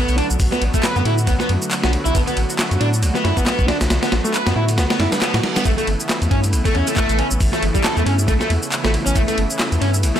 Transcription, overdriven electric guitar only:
0.00 0.17 B3 loud
0.18 0.26 D4 medium
0.52 0.61 B3 loud
0.74 0.83 A3 medium
0.83 0.95 B4 medium
0.96 1.02 B3 medium
1.05 1.13 E4 medium
1.27 1.32 B3 medium
1.40 1.49 B3 loud
1.84 1.90 B3 medium
2.05 2.14 E4 loud
2.15 2.20 B3 medium
2.27 2.36 B3 loud
2.81 2.89 D4 medium
3.15 3.24 B3 loud
3.24 3.36 E4 loud
3.37 3.45 B3 medium
3.46 3.67 B3 loud
3.68 3.76 D4 medium
4.02 4.11 B3 loud
4.24 4.33 A3 medium
4.34 4.45 B4 medium
4.46 4.52 B3 medium
4.56 4.64 E4 medium
4.78 4.82 B3 medium
4.90 4.99 B3 loud
5.00 5.08 E4 medium
5.12 5.21 B4 medium
5.22 5.33 B3 medium
5.34 5.38 F#4 medium
5.56 5.62 B3 medium
5.65 5.70 A3 medium
5.78 5.87 A3 loud
6.31 6.39 C#4 medium
6.65 6.74 A3 loud
6.75 6.87 C#4 loud
6.87 6.95 A3 medium
6.97 7.18 A3 loud
7.18 7.26 C#4 medium
7.53 7.62 A3 loud
7.75 7.84 G3 medium
7.84 7.96 A4 medium
7.97 8.03 A3 medium
8.06 8.14 C#4 medium
8.28 8.33 A3 medium
8.40 8.49 A3 loud
8.84 8.90 A3 medium
9.06 9.15 C#4 loud
9.15 9.20 A3 medium
9.28 9.37 A3 loud
9.81 9.89 C#4 medium
10.16 10.20 A3 loud

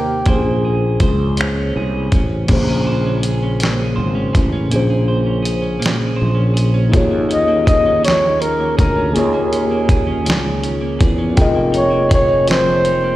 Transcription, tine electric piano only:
0.00 0.21 C3 medium
0.00 0.22 A#3 medium
0.00 0.23 D#4 medium
0.00 0.23 G4 medium
0.00 0.24 C5 medium
0.25 2.44 A#3 soft
0.25 2.45 C#4 medium
0.25 2.45 G#4 medium
0.30 2.46 C5 medium
2.46 4.66 C#3 medium
2.46 4.66 A#3 medium
2.46 4.67 C#4 medium
2.51 4.68 G#4 medium
2.51 4.69 C5 medium
4.68 6.88 A#2 medium
4.68 6.89 A#3 medium
4.68 6.90 C#4 medium
4.74 6.90 G#4 medium
4.74 6.91 C5 medium
6.89 9.10 A#3 medium
6.89 9.09 D#4 medium
6.89 9.11 F4 medium
6.94 9.12 G#4 medium
6.94 9.13 C#5 medium
9.12 11.32 D#3 medium
9.12 11.32 A#3 medium
9.12 11.33 F4 medium
9.17 11.34 G#4 medium
9.17 11.35 C#5 medium
11.34 13.15 F3 medium
11.34 13.15 F4 medium
11.34 13.15 G5 medium
11.38 13.15 G#4 medium
11.38 13.15 A#4 medium
11.38 13.15 D#5 medium

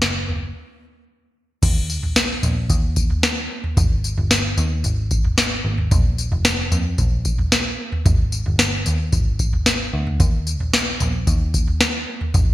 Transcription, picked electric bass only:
0.00 0.52 F#1 medium
1.63 2.03 D#2 loud
2.03 2.41 A#1 medium
2.43 2.69 A#1 medium
2.70 3.46 D#2 loud
3.77 4.15 G#1 loud
4.18 4.56 G1 medium
4.58 4.83 D#2 loud
4.85 5.61 G#1 medium
5.65 5.90 G#1 medium
5.92 6.30 A#1 loud
6.32 6.70 F1 medium
6.72 6.97 F2 loud
6.98 7.75 A#1 loud
8.06 8.44 G#1 loud
8.46 8.84 G1 medium
8.86 9.12 D#2 medium
9.13 9.89 G#1 medium
9.94 10.19 D2 medium
10.20 10.60 D#2 loud
10.60 10.98 A#1 medium
11.01 11.26 A#1 loud
11.27 12.04 D#2 loud
12.35 12.53 G#1 loud

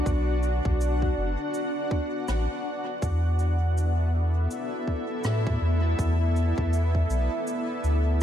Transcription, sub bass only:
0.06 0.61 B1 loud
0.65 1.14 B1 loud
1.17 1.37 F#1 medium
2.28 2.48 A1 medium
3.02 4.48 E2 medium
5.25 5.58 A2 medium
5.62 5.95 E2 medium
5.99 6.54 E2 loud
6.58 7.07 E2 loud
7.10 7.29 B1 medium
7.84 8.23 D2 loud

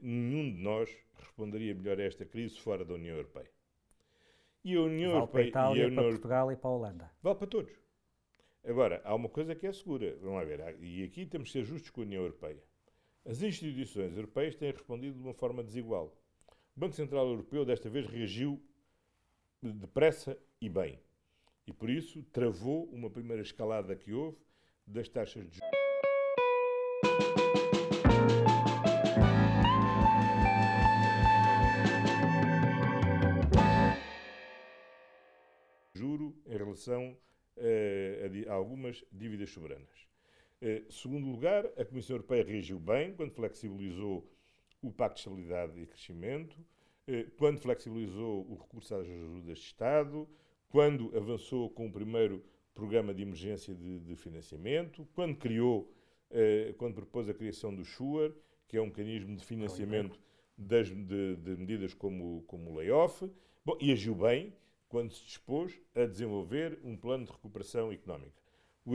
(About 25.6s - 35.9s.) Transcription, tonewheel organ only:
28.06 29.20 C4 medium
28.06 29.20 D4 medium
28.06 29.20 G#4 soft
29.22 33.41 B3 soft
29.22 33.41 C#4 medium
29.22 33.41 G4 medium
33.56 33.91 B3 medium
33.56 33.91 C#4 medium
33.56 33.91 G4 medium

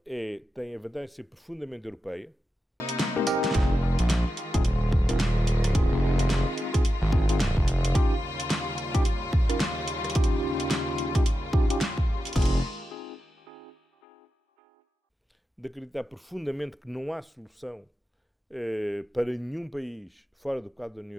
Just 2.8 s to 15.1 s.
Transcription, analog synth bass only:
3.55 3.97 F1 medium
3.99 4.24 A#1 medium
4.54 5.07 D#1 medium
5.10 5.89 D#1 medium
5.92 6.44 F1 loud
7.02 7.54 G#1 loud
7.57 7.93 F1 medium
12.36 12.61 F1 loud

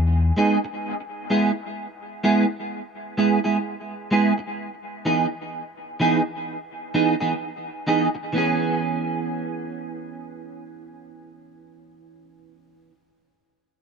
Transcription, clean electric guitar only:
0.37 0.56 G#3 medium
0.37 0.57 B3 medium
0.37 0.57 D#4 medium
0.37 0.57 G#4 medium
0.65 muted clean electric guitar stroke soft
1.30 1.50 G#3 medium
1.30 1.50 B3 medium
1.30 1.50 E4 medium
1.30 1.51 G#4 medium
2.24 2.44 G#3 medium
2.24 2.44 B3 medium
2.24 2.44 E4 medium
2.24 2.44 G#4 medium
3.17 3.38 G#3 medium
3.17 3.38 B3 medium
3.17 3.38 E4 medium
3.17 3.38 G#4 medium
3.44 3.57 G#3 medium
3.44 3.56 B3 soft
3.44 3.56 E4 medium
3.44 3.56 G#4 medium
4.11 4.31 G#3 medium
4.11 4.32 B3 medium
4.11 4.32 E4 medium
4.11 4.32 G#4 medium
4.38 muted clean electric guitar stroke soft
5.05 5.25 E3 medium
5.05 5.26 B3 medium
5.05 5.26 D#4 medium
5.05 5.26 G#4 medium
6.00 6.20 E3 medium
6.00 6.20 B3 loud
6.00 6.20 D#4 medium
6.00 6.20 G#4 medium
6.94 7.14 E3 medium
6.94 7.14 B3 medium
6.94 7.14 D#4 medium
6.94 7.14 G#4 medium
7.21 7.33 E3 medium
7.21 7.32 B3 medium
7.21 7.32 D#4 medium
7.21 7.32 G#4 medium
7.87 8.07 E3 medium
7.87 8.07 B3 medium
7.87 8.07 D#4 medium
7.87 8.08 G#4 medium
8.15 muted clean electric guitar stroke soft
8.33 12.90 E3 medium
8.33 12.92 B3 medium
8.33 12.93 C#4 medium
8.38 12.95 G#4 medium

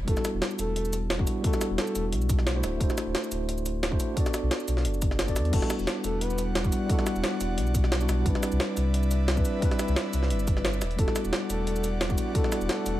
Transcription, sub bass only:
0.08 0.16 E1 loud
0.34 0.41 E1 loud
0.59 1.26 E1 medium
1.70 1.77 E1 loud
1.95 2.14 E1 medium
2.12 2.62 B1 medium
2.63 2.79 D1 loud
2.80 2.89 D1 loud
3.07 3.14 D1 medium
3.31 3.98 D1 medium
4.43 4.50 B1 loud
4.68 4.87 B1 medium
4.85 5.38 F#1 medium
5.36 5.52 E2 medium
5.53 5.61 E1 loud
5.79 5.86 E1 medium
6.04 6.71 E1 medium
7.16 7.23 E1 medium
7.41 7.59 E1 medium
7.57 8.07 B1 medium
8.09 8.24 B1 loud
8.26 8.34 C2 loud
8.52 8.59 C2 medium
8.77 9.44 C2 medium
9.88 9.95 C2 loud
10.13 10.32 C2 medium
10.30 10.80 G1 medium
10.82 10.97 E1 loud
10.99 11.07 E1 loud
11.25 11.32 E1 loud
11.50 12.17 E1 medium
12.61 12.68 E1 loud
12.86 12.99 E1 medium

